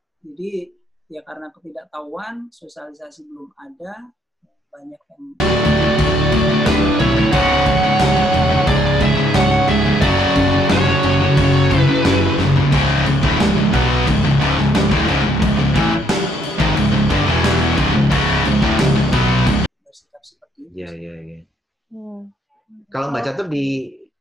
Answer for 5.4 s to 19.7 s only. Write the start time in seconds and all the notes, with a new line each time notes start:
Already playing: D1 D2 A2 D3 A3 E4 F#4 D5
5.48 D2 A2
5.63 D1 D2 A2, crash
5.80 D2 A2
5.98 D1 D2 A2, kick, crash
6.32 D2 A2, kick, crash
6.49 D2 A2
6.65 D1 D2 A2 D4 B4, snare, crash
6.99 B1 D2 A2 E4 C#5, crash
7.15 D2 A2
7.32 C#1 C#2 G#2 C#3 G#3 C#5 F#5, kick, crash
7.65 C#2 G#2, kick, crash
7.83 C#2 G#2
7.99 C#1 C#2 G#2, snare, crash
8.15 C#2 G#2
8.32 E1 C#2 G#2, crash
8.49 C#2 G#2
8.66 C#1 C#2 G#2 G#4 D5, kick, crash
9.00 C#2 G#2 G#4 E5, kick, crash
9.17 C#2 G#2
9.34 C#1 C#2 G#2 C#5 F#5, snare, crash
9.51 snare
9.68 C#1 C#2 G#2 G#4 E5, crash
9.85 C#2 G#2
10.01 F#1 F#2 C#3 F#3 F#4 G#4 A4 D5, kick, crash
10.35 F#1 F#2 C#3, kick, crash
10.52 F#2 C#3
10.69 F#1 F#2 C#3 F#4 C#5, snare, crash
10.88 F#2 C#3
11.03 F#1 F#2 C#3, crash
11.21 F#2 C#3
11.37 F#1 F#2 C#3, kick, crash
11.71 F#2 C#3, kick, crash
11.78 E4 B4
11.89 F#2 C#3
12.05 F#1 F#2 C#3, snare, crash
12.38 F#1 F#2 C#3, snare
12.56 F#2 C#3, floor tom
12.72 C#1 C#2 G#2 C#3 E3 E4, kick, crash
13.06 C#1 C#2 G#2, crash
13.23 D1 D2 A2, kick
13.40 C#1 C#2 G#2, snare, crash
13.57 C#1 C#2 G#2
13.73 B1 B2 F#3 B3, kick, crash
14.07 C#1 C#2 G#2, kick, crash
14.25 C#1 C#2 G#2
14.40 C#1 C#2 G#2, crash
14.58 C#1 C#2 G#2, snare
14.75 C#1 C#2 G#2, snare, crash
14.91 D1 D2 A2, kick
15.08 C#1 C#2 G#2, crash
15.24 C#1 C#2 G#2
15.42 C#1 C#2 G#2, kick, crash
15.58 C#1 C#2 G#2
15.75 A1 A2 E3, kick, crash
16.09 snare, crash
16.43 crash
16.58 G#1 G#2 D#3, kick
16.76 C#1 C#2 G#2, crash
16.92 C#1 C#2 G#2
17.09 G1 G2 D3, kick, crash
17.25 E1 E2 B2 E3, snare
17.44 snare, crash
17.77 C#1 C#2 G#2, kick, crash
17.94 C#1 C#2 G#2
18.09 C#1 C#2 G#2 C#3, kick, crash
18.44 C#1 C#2 G#2, crash
18.61 D1 D2 A2, kick
18.79 C#1 C#2 G#2, snare, crash
18.96 C#1 C#2 G#2
19.12 B1 B2 F#3 B3, kick, crash
19.47 C#1 C#2 G#2, kick, crash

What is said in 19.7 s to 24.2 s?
bersikap seperti itu. Iya, iya, iya. Hmm. Kalau Mbak Catur di